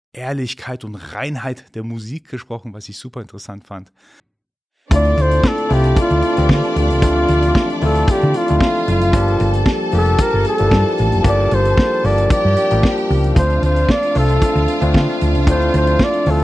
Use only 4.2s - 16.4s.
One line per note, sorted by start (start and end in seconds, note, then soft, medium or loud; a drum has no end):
4.91 5.13 D2 loud
4.91 9.10 D3 medium
4.91 5.41 A3 medium
4.91 7.01 C4 medium
4.91 5.42 C4 medium
4.91 8.56 D4 medium
4.91 5.42 D4 medium
4.91 5.41 E4 medium
4.91 5.42 F4 loud
4.91 9.10 A4 medium
4.91 8.57 D5 medium
4.91 kick loud
4.91 closed hi-hat loud
4.96 5.23 D5 loud
5.05 closed hi-hat soft
5.17 5.39 D2 loud
5.17 closed hi-hat medium
5.22 5.49 C5 loud
5.31 closed hi-hat medium
5.43 kick loud
5.43 snare loud
5.47 5.75 A4 loud
5.58 closed hi-hat soft
5.69 5.92 C2 loud
5.69 6.12 A3 medium
5.69 6.12 C4 medium
5.69 6.13 D4 medium
5.69 6.12 E4 medium
5.69 6.13 F4 medium
5.69 5.98 G4 medium
5.69 open hi-hat medium
5.84 closed hi-hat medium
5.96 kick loud
5.96 closed hi-hat medium
6.01 6.48 F4 loud
6.10 6.21 D2 medium
6.10 closed hi-hat soft
6.22 closed hi-hat medium
6.36 6.48 D2 medium
6.36 6.77 E3 medium
6.36 6.77 A3 medium
6.36 6.78 C4 medium
6.36 6.78 D4 medium
6.36 6.78 G4 medium
6.36 closed hi-hat medium
6.49 6.61 D3 loud
6.49 6.76 F4 medium
6.49 kick loud
6.49 snare medium
6.63 snare soft
6.63 closed hi-hat soft
6.76 6.91 D2 loud
6.76 7.79 F4 loud
6.76 closed hi-hat medium
6.90 7.03 C#2 medium
6.90 closed hi-hat medium
7.01 7.24 D2 loud
7.01 7.51 F3 medium
7.01 7.52 A3 medium
7.01 7.52 C4 medium
7.01 7.52 D4 medium
7.01 9.12 D4 medium
7.01 7.52 F4 medium
7.01 kick loud
7.01 closed hi-hat medium
7.28 7.50 D2 loud
7.28 closed hi-hat medium
7.42 closed hi-hat medium
7.55 kick loud
7.55 snare loud
7.70 closed hi-hat soft
7.81 8.04 D2 medium
7.81 8.23 A3 medium
7.81 8.24 C4 medium
7.81 8.24 D4 medium
7.81 8.23 E4 medium
7.81 8.24 F4 loud
7.81 8.12 A4 medium
7.81 open hi-hat medium
7.95 closed hi-hat soft
8.08 8.39 G4 medium
8.08 kick loud
8.08 closed hi-hat medium
8.22 8.33 D3 medium
8.22 closed hi-hat soft
8.34 8.88 F4 medium
8.34 closed hi-hat medium
8.48 8.60 D2 medium
8.48 8.89 F3 medium
8.48 8.89 A3 medium
8.48 8.89 C4 medium
8.48 8.89 D4 medium
8.48 8.90 F4 medium
8.48 closed hi-hat medium
8.60 9.12 F4 loud
8.60 9.13 F5 medium
8.60 kick loud
8.60 snare loud
8.75 snare soft
8.88 9.14 F#1 medium
8.88 9.64 F4 medium
8.88 closed hi-hat medium
9.01 closed hi-hat medium
9.13 9.35 G1 loud
9.13 13.32 F3 medium
9.13 9.64 F3 medium
9.13 9.64 G3 medium
9.13 13.32 A#3 medium
9.13 9.64 A#3 medium
9.13 9.64 D4 medium
9.13 13.32 G4 loud
9.13 9.65 G4 loud
9.13 12.26 A4 medium
9.13 12.26 A5 medium
9.13 kick loud
9.13 closed hi-hat medium
9.28 closed hi-hat soft
9.40 9.62 G1 loud
9.40 closed hi-hat medium
9.54 closed hi-hat medium
9.66 kick loud
9.66 snare loud
9.92 10.14 F1 medium
9.92 10.34 F3 medium
9.92 10.35 G3 medium
9.92 10.35 A#3 medium
9.92 10.35 D4 medium
9.92 10.36 G4 loud
9.92 open hi-hat medium
9.97 10.23 A4 loud
10.06 closed hi-hat soft
10.18 10.47 A#4 loud
10.18 kick loud
10.18 closed hi-hat medium
10.34 10.44 G1 medium
10.45 10.96 A4 loud
10.45 closed hi-hat medium
10.58 10.70 G1 medium
10.58 11.00 F3 medium
10.58 11.00 G3 medium
10.58 11.00 A#3 medium
10.58 11.00 D4 medium
10.58 11.01 E4 medium
10.58 closed hi-hat medium
10.71 10.83 G2 medium
10.71 kick loud
10.71 snare loud
10.87 snare soft
10.98 11.11 A1 loud
10.98 closed hi-hat medium
11.12 11.23 F#1 medium
11.12 closed hi-hat soft
11.23 11.46 G1 loud
11.23 11.73 F3 medium
11.23 11.74 G3 medium
11.23 11.74 A#3 medium
11.23 11.74 D4 medium
11.23 11.74 G4 loud
11.23 kick loud
11.23 closed hi-hat medium
11.29 11.56 D5 loud
11.51 11.73 G1 loud
11.51 12.07 C5 loud
11.51 closed hi-hat medium
11.65 closed hi-hat medium
11.78 kick loud
11.78 snare loud
12.03 12.26 G1 medium
12.03 12.45 F3 medium
12.03 12.46 G3 medium
12.03 12.46 A#3 medium
12.03 12.46 D4 medium
12.03 12.46 G4 medium
12.03 12.31 D5 loud
12.03 open hi-hat medium
12.18 closed hi-hat medium
12.30 13.34 G4 medium
12.30 13.06 D5 loud
12.30 13.34 G5 medium
12.30 muted fingered electric bass stroke soft
12.30 kick loud
12.30 closed hi-hat medium
12.45 12.55 G2 medium
12.57 closed hi-hat medium
12.71 12.81 A1 medium
12.71 13.11 F3 medium
12.71 13.11 G3 medium
12.71 13.11 A#3 medium
12.71 13.11 D4 medium
12.71 13.12 G4 medium
12.71 closed hi-hat medium
12.83 kick loud
12.83 snare medium
12.98 closed hi-hat soft
13.10 13.31 C#2 loud
13.10 open hi-hat medium
13.24 closed hi-hat medium
13.35 13.58 D2 loud
13.35 13.85 F3 medium
13.35 16.43 F3 medium
13.35 13.85 A3 medium
13.35 13.85 C4 medium
13.35 16.43 C4 medium
13.35 13.86 D4 medium
13.35 16.43 D4 medium
13.35 16.43 F4 medium
13.35 13.86 F4 medium
13.35 13.62 C5 loud
13.35 16.43 F5 medium
13.35 kick loud
13.35 closed hi-hat medium
13.50 closed hi-hat soft
13.62 13.84 D2 loud
13.62 13.92 C5 loud
13.62 closed hi-hat medium
13.76 closed hi-hat medium
13.89 14.19 D5 loud
13.89 kick medium
13.89 snare loud
14.03 closed hi-hat soft
14.14 14.37 C2 loud
14.14 14.56 F3 medium
14.14 14.57 A3 medium
14.14 14.57 C4 medium
14.14 14.57 D4 medium
14.14 14.57 F4 medium
14.14 14.95 A4 medium
14.14 open hi-hat medium
14.29 closed hi-hat medium
14.42 kick loud
14.42 closed hi-hat medium
14.56 14.66 D2 medium
14.56 closed hi-hat soft
14.68 closed hi-hat medium
14.81 14.92 D2 medium
14.81 15.22 F3 medium
14.81 15.22 A3 medium
14.81 15.22 C4 medium
14.81 15.22 D4 medium
14.81 15.23 F4 loud
14.81 closed hi-hat medium
14.94 15.06 D3 loud
14.94 kick loud
14.94 snare loud
15.09 snare soft
15.21 15.35 D2 loud
15.21 closed hi-hat medium
15.35 15.47 C#2 medium
15.35 closed hi-hat medium
15.47 15.69 D2 loud
15.47 15.97 F3 medium
15.47 15.97 A3 medium
15.47 15.97 C4 medium
15.47 15.97 D4 medium
15.47 15.54 E4 medium
15.47 15.73 C5 loud
15.47 kick loud
15.47 closed hi-hat loud
15.54 16.00 F4 medium
15.61 closed hi-hat soft
15.74 15.95 D2 loud
15.74 16.05 C5 loud
15.74 closed hi-hat medium
15.87 closed hi-hat medium
15.99 kick loud
15.99 snare loud
16.04 16.32 D5 loud
16.13 closed hi-hat soft
16.26 16.43 D2 loud
16.26 16.43 F3 medium
16.26 16.43 A3 medium
16.26 16.43 C4 medium
16.26 16.43 D4 medium
16.26 16.43 F4 medium
16.26 open hi-hat medium
16.31 16.43 A4 medium
16.40 closed hi-hat medium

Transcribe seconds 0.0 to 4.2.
Ehrlichkeit und Reinheit der Musik gesprochen, was ich super interessant fand.